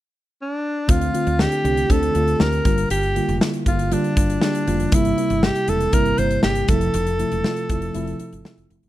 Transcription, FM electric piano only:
0.88 D3 A3 C4 F4
1.13 D3 A3 C4 F4
1.39 D3 A3 C4 D4
1.64 D3 A3 C4 G4
1.89 D3 A3 C4 D4
2.14 D3 A3 C4 F4
2.39 D3 A3 C4 G4
2.65 D3 G3 A#3 F4
3.15 D3 G3 A#3 F4
3.40 D3 G3 A#3 E4
3.66 D3 G3 A#3 F4
3.91 D3 G3 A#3 F4
4.16 D3 G3 A#3 F4
4.41 D3 G3 A#3 G4
4.67 D3 G3 A#3 F4
4.92 C3 G3 A#3 E4
5.17 C3 G3 A#3 E4
5.43 C3 G3 A#3 E4
5.68 C3 G3 A#3 E4
5.92 C3 G3 A#3 E4
6.18 C3 G3 A#3 E4
6.43 C3 G3 A#3 G4
6.68 C3 F3 A3 E4
7.19 C3 F3 A3 E4
7.44 C3 F3 A3 F4
7.69 C3 F3 A3 E4
7.94 C3 F3 A3 E4
8.19 C3 F3 A3 E4
8.45 C3 F3 A3 E4
8.70 C3 F3 A3 E4

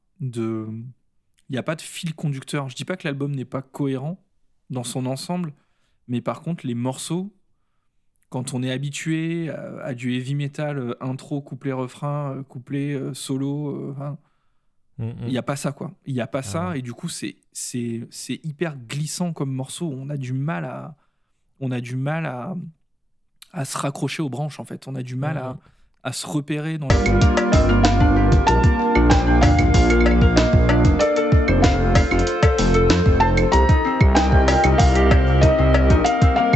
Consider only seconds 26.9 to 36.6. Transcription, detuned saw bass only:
27.06 G1
27.53 G1
28.48 A#1
28.95 A#1
29.58 A#1
29.74 A#1
30.53 A#1
30.85 F1
31.48 F1
32.11 F1
32.58 F1
32.90 F2
33.06 F1
33.53 C2
34.00 C2
34.64 C2
34.79 C2
35.58 C2
35.90 A#1

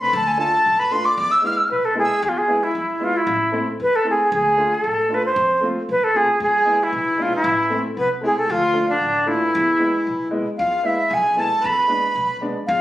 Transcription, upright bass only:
0.13 D2
0.66 A1
1.17 E2
1.70 B1
2.22 E2
2.75 E2
3.27 A1
3.80 E2
4.32 D2
4.84 A1
5.36 F2
5.89 B1
6.40 E2
6.93 B1
7.44 A1
7.97 C2
8.49 D2
9.01 A1
9.55 E2
10.07 B1
10.59 E2
11.11 B1
11.64 E2
12.15 B1
12.68 E2

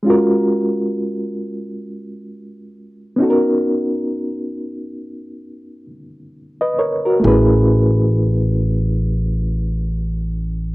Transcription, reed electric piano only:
0.03 G#3 C#4 F4
0.08 F#4 A#4
3.16 B3 C#4 D#4
3.22 F#4 A4
3.30 A#4
6.61 B4 D#5
6.79 A#4 C#5
7.05 F#4 A#4
7.20 A3 B3 E4
7.25 C#4 G#4 B4

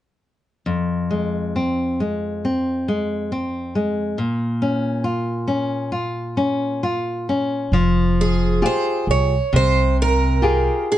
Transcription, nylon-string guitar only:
0.66 F2
1.11 G#3
1.56 C4
2.00 G#3
2.45 C4
2.88 G#3
3.32 C4
3.75 G#3
4.18 A#2
4.62 C#4
5.04 F4
5.48 C#4
5.92 F4
6.37 C#4
6.83 F4
7.29 C#4
7.73 F3
8.62 F4 G4 G#4
9.53 C3
10.42 F4 G4 G#4

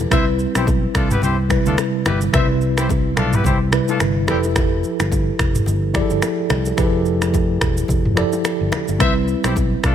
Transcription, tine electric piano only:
Already playing: F3 E4 G4 A4 B4
0.10 G3 C4 E4 B4
1.49 C3 G3 E4 B4
2.32 C3 G3 E4 B4
3.71 C3 G3 E4 B4
4.27 F3 E4 G4 A4 B4
5.93 F3 E4 G4 G#4 D5
6.02 A4
6.76 F3 E4 G4 G#4 B4
6.85 A4
8.16 F3 E4 G4 A4 D5
8.99 G3 C4 E4 B4

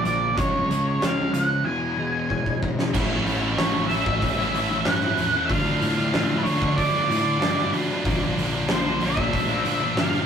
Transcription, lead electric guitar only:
0.05 D5
0.38 C#5
1.05 F5
1.34 F#5
1.65 G#5
3.57 C#5
3.86 E5
4.81 F#5
5.46 F5
6.38 B4
6.43 C#5
6.77 D5
8.72 C5
9.04 E5
9.98 F5

